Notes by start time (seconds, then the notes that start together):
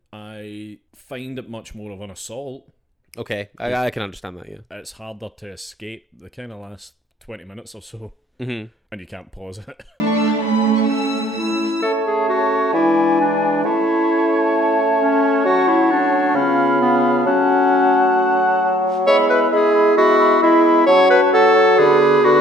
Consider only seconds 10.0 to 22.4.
Already playing: A3 D4
10.07 C#6
10.18 E6
10.30 A6
10.41 C#4 B5
10.76 C#6
10.87 E6
11.34 E4 E6
11.82 A3 C#4 A4 C#5 A5
12.06 G#4
12.29 F#4
12.73 E3 G#3 D4 E4 D5 G#5
13.20 D4
13.64 A3 C#4 E4 C#5 A5
15.00 C#4
15.45 F#3 F#4
15.68 E4
15.91 D4
16.35 C#3 B3 C#4 F4 F5 B5
16.81 B3
17.25 F#3 A3 C#4 F#4 F#5 A5
19.05 G#3 B3 E4 C#5 E5 B5
19.29 B4 E5 B5
19.51 G#3 G#4 E5 B5
19.73 E5 B5
19.96 G#3 F#4 E5 B5
20.19 E5 B5
20.42 G#3 E4 E5 B5
20.64 E5 B5
20.86 F#3 C#4 F#4 C#5 A5
21.08 B4 C#5 A5
21.33 F#3 A4 C#5 A5
21.55 C#5 A5
21.78 D3 B3 G#4 B4 B5
22.01 B4 B5
22.24 D3 F#4 B4 B5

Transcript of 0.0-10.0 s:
I find it much more of an assault. Okay, I, I can understand that. Yeah, It's harder to escape the kind of last 20 minutes or so. Mm-hmm. And you can't pause it.